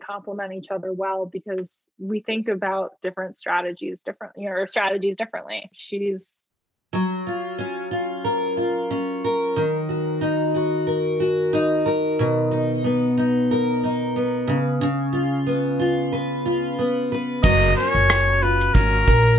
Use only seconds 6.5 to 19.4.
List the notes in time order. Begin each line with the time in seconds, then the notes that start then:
6.93 F#3
7.27 F4
7.58 C#4
7.91 F4
8.24 A#4
8.57 F4
8.90 C#4
9.24 A#4
9.56 D#3
9.89 F#4
10.21 D#4
10.55 F#4
10.87 A#4
11.20 F#4
11.53 D#4
11.86 A#4
12.19 B2
12.51 D#4
12.84 B3
13.17 D#4
13.51 A#4
13.83 D#4
14.16 B3
14.47 C#3
14.81 C#3
15.13 F4
15.46 B3
15.79 F4
16.12 B4
16.45 F4
16.79 B3
17.12 B4
17.43 F#1 F#3 A#4 D#5, kick, crash
17.76 C#4 C#5, shaker
17.95 F#1, shaker
18.10 cross-stick, shaker
18.42 F4 B4, shaker
18.61 shaker
18.74 G#1 C#4 A#4, kick, shaker
19.07 A#1 A#4, kick, shaker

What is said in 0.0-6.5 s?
complement each other well because we think about different strategies differently or strategies differently. She's